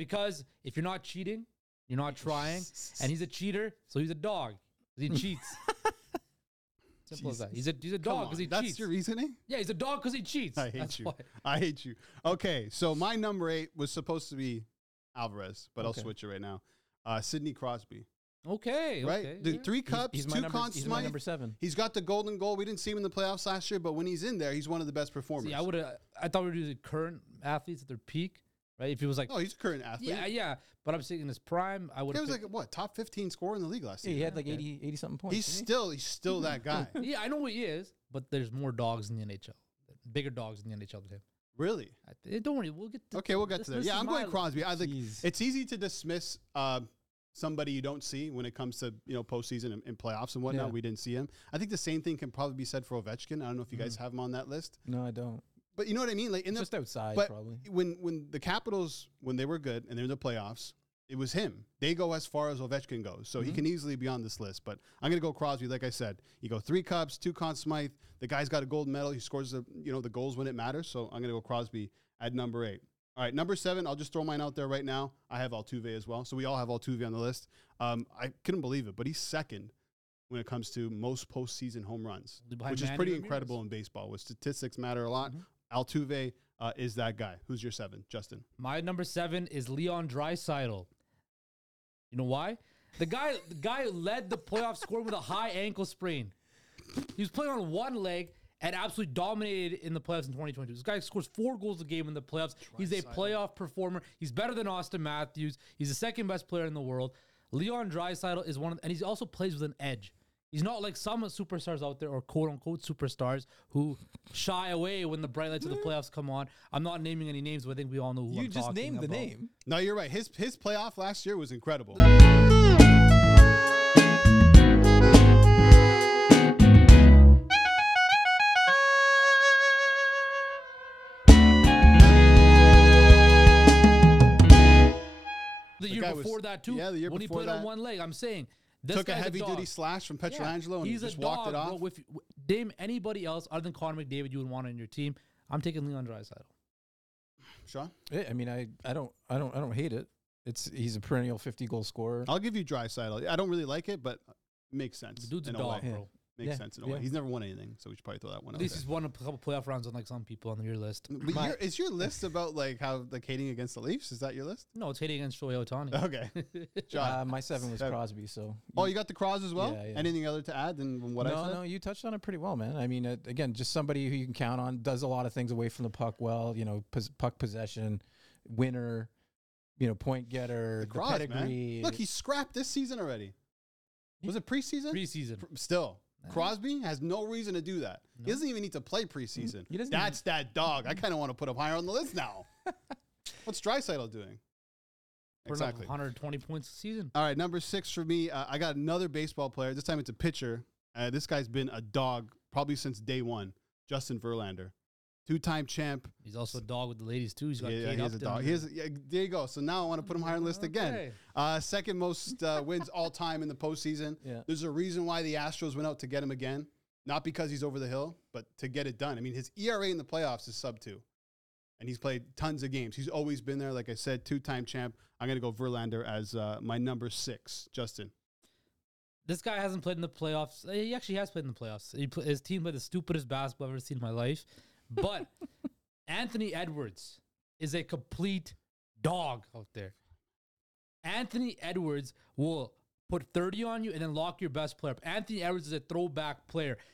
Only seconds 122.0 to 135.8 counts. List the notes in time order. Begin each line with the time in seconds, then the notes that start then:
Already playing: G#1
122.05 B3 D#4 G#4 B4
122.19 A1 E3 A3 C#4 G#4 A4, kick, closed hi-hat
122.49 A4, closed hi-hat
122.64 C#4 G#4 B4
122.78 A1 E3 A3 C#4 G#4 F#5, snare, closed hi-hat
123.08 E5, closed hi-hat
123.23 A1 C#4 G#4 A4
123.37 C#5, kick, closed hi-hat
123.67 C#5, closed hi-hat
123.95 E3 A3 C#4 G#4 C#5, snare, closed hi-hat
124.25 A2, closed hi-hat
124.41 E2
124.54 G#1 D#3 B3 C4 F#4 B4, kick, closed hi-hat
124.84 G#4, closed hi-hat
124.98 C4 F#4 G#4 B4
125.13 G#1 D#3 B3 C4 F#4 C5, snare, closed hi-hat
125.42 G#4, closed hi-hat
125.57 G#1 C4 F#4 B4
125.72 kick, closed hi-hat
126.01 closed hi-hat
126.29 D#3 B3 C4 F#4, snare, closed hi-hat
126.59 G#2 D#3 B3 C4 F#4, closed hi-hat
126.74 D#2 B3 C4 F#4
126.88 C#2 E3 B3 D#4 E4 G#4 B4, kick, closed hi-hat, crash
127.51 G#5
127.67 F#5
127.80 G#5
127.96 F#5
128.09 G#5
128.25 F#5
128.40 G#5
128.55 F#5
128.70 C#5
131.27 D2 A3 C4 D4 F#4 C5 B5, kick, snare, closed hi-hat
131.63 D3 A3 C4 F#4 G#5, closed hi-hat
131.82 D2 C4 F#4
131.94 E3
131.99 C#2 B3 C#4 D#4 E4 G#4 B4, kick, crash
132.03 G#5
132.10 D#4
132.16 G#4
132.36 kick, crash
132.56 crash
132.73 kick, crash
132.93 crash
133.10 kick, crash
133.29 crash
133.47 kick, crash
133.67 snare
133.84 high tom
134.03 mid tom
134.20 mid tom
134.39 floor tom
134.44 E3
134.50 C#2 B3 D#4 E4 G#4 B4 G#5, kick, snare, crash
134.59 D#4
134.65 G#4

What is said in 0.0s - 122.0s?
Because if you're not cheating, you're not trying, and he's a cheater, so he's a dog. He cheats. Simple as that. He's a he's a dog because he cheats. That's cheats. your reasoning. yeah, he's a dog because he cheats. I hate That's you. why. I hate you. Okay, so my number eight was supposed to be Alvarez, but I'll Okay. switch it right now. Uh, Sidney Crosby, Okay, right? okay. The yeah. three cups, He's my two number. Conn He's my number seven. He's got the golden goal. We didn't see him in the playoffs last year, but when he's in there, he's one of the best performers. See, I would have. I thought we were using current athletes at their peak, right? If he was like, oh, he's a current athlete. yeah, yeah, but I'm saying in his prime, I would He have. was like what top fifteen scorer in the league last year. Yeah, he had like 80, 80 something points. He's didn't he? still he's still that guy. yeah, I know what he is, but there's more dogs in the NHL, bigger dogs in the NHL than him. really? I, eh, don't worry, we'll get. To, Okay, we'll get this- to that. this Yeah, I'm going Crosby. I think Jeez. it's easy to dismiss uh, somebody you don't see when it comes to you know postseason and, and playoffs and whatnot. Yeah. We didn't see him. I think the same thing can probably be said for Ovechkin. I don't know if you guys have him on that list, no, I don't. But you know what I mean. Like in the Just outside, but probably. when when the Capitals when they were good and they're in the playoffs, it was him. They go as far as Ovechkin goes, so he can easily be on this list. But I'm gonna go Crosby. Like I said, you go three cups, two Conn Smythe. The guy's got a gold medal. He scores the you know the goals when it matters. So I'm gonna go Crosby at number eight. All right, number seven. I'll just throw mine out there right now. I have Altuve as well, so we all have Altuve on the list. Um, I couldn't believe it, but he's second when it comes to most postseason home runs, Behind which is pretty Ramirez. incredible in baseball. With statistics matter a lot. Altuve uh, is that guy. Who's your seven, Justin? My number seven is Leon Draisaitl. You know why? The guy, the guy led the playoff score with a high ankle sprain. He was playing on one leg and absolutely dominated in the playoffs in 2022. This guy scores four goals a game in the playoffs. He's a playoff performer. He's better than Auston Matthews. He's the second best player in the world. Leon Draisaitl is one of, and he also plays with an edge. He's not like some superstars out there or quote unquote superstars who shy away when the bright lights of the mm. playoffs come on. I'm not naming any names, but I think we all know who You I'm just talking named the about. name. No, you're right. His his playoff last year was incredible.